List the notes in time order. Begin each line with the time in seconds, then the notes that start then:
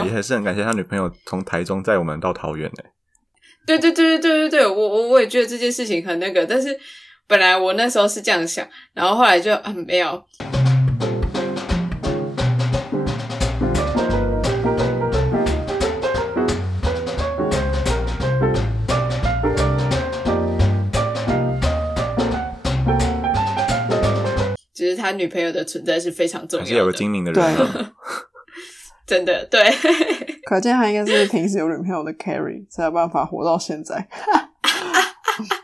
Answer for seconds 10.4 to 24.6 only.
Already playing: D3
10.52 C3, snare
10.65 snare
10.88 A#2
11.00 G3 C4 F4 A4, brush sweep, snare
11.22 D3
11.34 G3 C4 F4 C5, snare
11.56 snare
11.69 F3, snare
11.91 D#3
12.03 C#3 D#3 G#3 C#4 F4, brush sweep, snare
12.37 B2, snare
12.59 snare
12.72 D#3, snare
12.92 D3 G3 C4 G4
13.06 A#2, brush sweep, kick, snare
13.18 snare
13.29 snare
13.40 A#1, kick, snare, hi-hat pedal
13.61 D3 G3 C4 F4
13.74 D2, kick, snare, hi-hat pedal
13.78 D5
13.86 snare
13.95 F3 A#3 D#4 A#4 C5, muted upright bass stroke, snare
14.09 G1, brush sweep, kick, snare
14.13 B4
14.32 D#4
14.43 A#1 G4, kick, snare, hi-hat pedal
14.63 F3 A#3 D#4 G4 A#4
14.77 B1 B4, kick, snare
15.01 A#4
15.12 C2 A4, brush sweep, kick, snare
15.32 F3 A#3 D#4 F4 G4, muted upright bass stroke
15.46 D2 D#4, kick, snare, hi-hat pedal
15.67 G4, muted upright bass stroke, snare
15.80 D#2 A4, kick, snare, hi-hat pedal
16.01 C5, muted upright bass stroke, snare
16.14 E2 A#4, brush sweep, kick, snare
16.36 F#3 B3 E4 F#4 G#4
16.48 F#2, kick, snare, hi-hat pedal
16.83 E2 B4, kick, snare
16.95 snare
17.06 snare
17.17 D#2 C#5, brush sweep, kick, snare
17.38 D#3 G#3 C#4 F#4
17.51 C#2, kick, snare, hi-hat pedal
17.55 C5
17.73 snare
17.85 A#1, kick, snare, hi-hat pedal
17.90 A#4
18.07 snare
18.20 C2 C5, brush sweep, kick, snare
18.41 G3 C4 F4 A4
18.54 A1, kick, snare
18.88 B1 D5, kick, snare, hi-hat pedal
19.10 snare
19.23 A#1 F5, brush sweep, kick, snare
19.43 D4 G4 A4 A#4
19.55 C2 C#5, kick, snare, hi-hat pedal
19.60 D5
19.78 snare
19.90 D#2 C5, kick, snare, hi-hat pedal
20.12 snare
20.25 F2 F3 A#3 D#4 G4 D5, brush sweep, kick, snare
20.59 G2, kick, snare
20.93 A2 D5, kick, snare, hi-hat pedal
21.14 snare
21.27 C2 F3 A#3 D#4 G4 F5, brush sweep, kick, snare
21.61 D#2 D#5, kick, snare, hi-hat pedal
21.96 A#1 D5, kick, snare, hi-hat pedal
22.17 A#3 C4 F#4 A4, snare
22.31 D2 F#5, brush sweep, kick, snare
22.51 muted upright bass stroke
22.64 C2, kick, snare, hi-hat pedal
22.86 A#3 C4 F#4 A4 G5
22.99 D2 F#5, kick, snare, hi-hat pedal
23.24 G5
23.34 G2 A5, brush sweep, kick, snare
23.45 snare
23.57 G5, snare
23.68 A#2 F5, kick, snare, hi-hat pedal
23.89 G3 C4 F4 A4 D#5, snare
24.02 G#2 D5, kick, snare, hi-hat pedal
24.14 snare
24.24 C5, snare
24.36 G2 B4, brush sweep, kick, snare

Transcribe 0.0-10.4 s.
也还是很感谢他女朋友从台中载我们到桃园哎、对对对对对对对，我我我也觉得这件事情很那个，但是本来我那时候是这样想，然后后来就嗯没有，